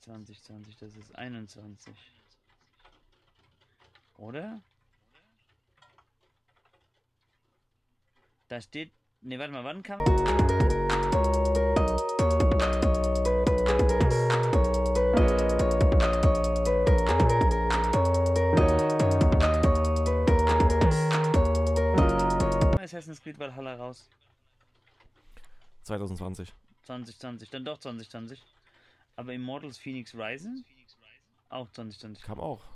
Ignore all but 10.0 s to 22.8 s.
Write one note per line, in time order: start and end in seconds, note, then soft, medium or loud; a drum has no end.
10.00 10.48 A#4 medium
10.00 11.12 C#5 medium
10.00 10.99 D#5 medium
10.06 10.29 F#1 loud
10.06 12.50 F#4 loud
10.06 kick loud
10.06 closed hi-hat medium
10.17 closed hi-hat medium
10.27 10.38 C#2 loud
10.27 12.55 G#4 medium
10.27 clap medium
10.27 closed hi-hat medium
10.39 10.59 F#2 loud
10.39 kick loud
10.39 closed hi-hat medium
10.49 10.69 A#4 medium
10.49 closed hi-hat medium
10.60 11.10 F#1 loud
10.60 kick loud
10.60 closed hi-hat medium
10.70 11.55 A#4 medium
10.70 closed hi-hat medium
10.91 clap loud
10.91 closed hi-hat medium
11.03 closed hi-hat medium
11.12 11.74 C#2 loud
11.12 12.19 C#5 medium
11.12 closed hi-hat medium
11.24 closed hi-hat medium
11.33 closed hi-hat medium
11.45 closed hi-hat medium
11.55 13.31 A#4 medium
11.55 closed hi-hat medium
11.76 11.97 B1 loud
11.76 12.61 D#5 loud
11.76 kick loud
11.76 closed hi-hat medium
11.88 closed hi-hat medium
11.98 closed hi-hat medium
12.09 closed hi-hat medium
12.19 12.39 D#2 loud
12.19 12.82 C#5 medium
12.19 closed hi-hat medium
12.31 closed hi-hat medium
12.40 12.51 B1 loud
12.40 kick loud
12.40 closed hi-hat medium
12.52 12.82 B1 loud
12.52 kick medium
12.61 14.40 D#5 medium
12.61 clap loud
12.61 closed hi-hat medium
12.73 closed hi-hat medium
12.82 13.44 B1 loud
12.82 14.53 C#5 medium
12.82 kick loud
12.82 closed hi-hat medium
12.94 closed hi-hat medium
13.04 closed hi-hat medium
13.15 closed hi-hat medium
13.25 13.46 B4 medium
13.25 closed hi-hat medium
13.46 13.78 B1 loud
13.46 13.95 B4 medium
13.46 kick loud
13.46 closed hi-hat medium
13.58 closed hi-hat medium
13.68 15.96 G#4 medium
13.68 clap medium
13.68 closed hi-hat medium
13.79 14.00 B1 loud
13.79 kick medium
13.79 closed hi-hat medium
13.89 14.10 A#4 medium
13.89 closed hi-hat medium
14.00 14.51 B2 loud
14.00 kick medium
14.00 closed hi-hat medium
14.10 15.02 A#4 medium
14.10 open hi-hat medium
14.32 clap loud
14.32 closed hi-hat medium
14.43 closed hi-hat medium
14.53 15.14 B1 loud
14.53 15.59 C#5 medium
14.53 kick loud
14.53 closed hi-hat medium
14.64 closed hi-hat soft
14.74 closed hi-hat medium
14.86 closed hi-hat medium
14.95 16.66 B4 medium
14.95 closed hi-hat medium
15.13 15.58 A#1 loud
15.13 18.52 A#3 medium
15.13 18.53 F4 medium
15.13 16.02 D#5 loud
15.13 kick loud
15.13 closed hi-hat medium
15.19 18.54 G#4 medium
15.19 18.56 C#5 medium
15.28 closed hi-hat medium
15.39 closed hi-hat medium
15.49 closed hi-hat medium
15.59 15.80 A#1 loud
15.59 16.23 C#5 medium
15.59 closed hi-hat medium
15.71 closed hi-hat medium
15.81 15.92 A#1 loud
15.81 kick loud
15.81 closed hi-hat medium
15.92 16.22 A#1 loud
15.92 kick medium
16.02 17.81 D#5 medium
16.02 clap loud
16.02 closed hi-hat medium
16.13 closed hi-hat medium
16.23 16.84 A#1 loud
16.23 17.93 C#5 medium
16.23 kick loud
16.23 closed hi-hat medium
16.35 closed hi-hat medium
16.44 closed hi-hat medium
16.56 closed hi-hat medium
16.66 16.92 B4 medium
16.66 closed hi-hat medium
16.86 17.10 A#1 loud
16.86 17.29 A#4 medium
16.86 kick loud
16.86 closed hi-hat medium
16.98 closed hi-hat medium
17.08 17.19 F2 loud
17.08 19.36 G#4 medium
17.08 clap medium
17.08 closed hi-hat medium
17.20 17.40 A#2 loud
17.20 kick loud
17.20 closed hi-hat medium
17.29 17.50 A#4 medium
17.29 closed hi-hat medium
17.41 17.91 A#1 loud
17.41 kick loud
17.41 closed hi-hat medium
17.51 18.35 A#4 medium
17.51 closed hi-hat medium
17.72 clap loud
17.72 closed hi-hat medium
17.84 closed hi-hat medium
17.93 18.55 F2 loud
17.93 19.00 C#5 medium
17.93 closed hi-hat medium
18.05 closed hi-hat medium
18.14 closed hi-hat medium
18.26 closed hi-hat medium
18.36 20.12 A#4 medium
18.36 closed hi-hat medium
18.53 21.91 D#3 medium
18.53 21.93 D#4 medium
18.57 18.78 D#2 loud
18.57 21.94 F#4 medium
18.57 21.95 C#5 medium
18.57 19.42 D#5 loud
18.57 kick loud
18.57 closed hi-hat medium
18.69 closed hi-hat medium
18.79 closed hi-hat medium
18.90 closed hi-hat medium
19.00 19.20 F#2 loud
19.00 19.63 C#5 medium
19.00 closed hi-hat medium
19.11 closed hi-hat medium
19.21 19.32 D#2 loud
19.21 kick loud
19.21 closed hi-hat medium
19.32 19.62 D#2 loud
19.32 kick medium
19.42 21.21 D#5 medium
19.42 clap loud
19.42 closed hi-hat medium
19.54 closed hi-hat medium
19.63 20.25 D#2 loud
19.63 21.34 C#5 medium
19.63 kick loud
19.63 closed hi-hat medium
19.75 closed hi-hat medium
19.85 closed hi-hat medium
19.96 closed hi-hat medium
20.06 20.33 B4 medium
20.06 closed hi-hat medium
20.27 20.59 D#2 loud
20.27 20.69 A#4 loud
20.27 kick loud
20.27 closed hi-hat medium
20.39 closed hi-hat medium
20.48 22.76 G#4 medium
20.48 clap medium
20.48 closed hi-hat medium
20.60 20.80 D#2 loud
20.60 kick loud
20.60 closed hi-hat medium
20.70 20.91 A#4 medium
20.70 closed hi-hat medium
20.81 21.32 D#3 loud
20.81 kick loud
20.81 closed hi-hat medium
20.91 21.76 A#4 medium
20.91 open hi-hat medium
21.12 clap loud
21.12 closed hi-hat medium
21.24 closed hi-hat medium
21.34 21.95 D#2 loud
21.34 22.40 C#5 medium
21.34 kick loud
21.34 closed hi-hat medium
21.45 closed hi-hat soft
21.55 closed hi-hat medium
21.67 closed hi-hat medium
21.76 22.77 A#4 medium
21.76 closed hi-hat medium
21.94 22.39 F#1 loud
21.94 22.77 F#3 medium
21.94 22.77 C#4 medium
21.94 kick loud
21.94 closed hi-hat medium
21.98 22.77 F4 medium
21.98 22.77 A#4 medium
21.98 22.77 D#5 loud
22.09 closed hi-hat medium
22.19 closed hi-hat medium
22.30 closed hi-hat medium
22.40 22.61 F#1 loud
22.40 22.77 C#5 medium
22.40 closed hi-hat medium
22.52 closed hi-hat medium
22.61 22.72 F#1 loud
22.61 kick loud
22.61 closed hi-hat medium
22.73 22.77 F#1 loud
22.73 kick medium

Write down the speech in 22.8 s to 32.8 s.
Assassin's Creed Valhalla raus? 2020. 2020, dann doch 2020. Aber Immortals Phoenix Rising? Auch 2020. Kam auch.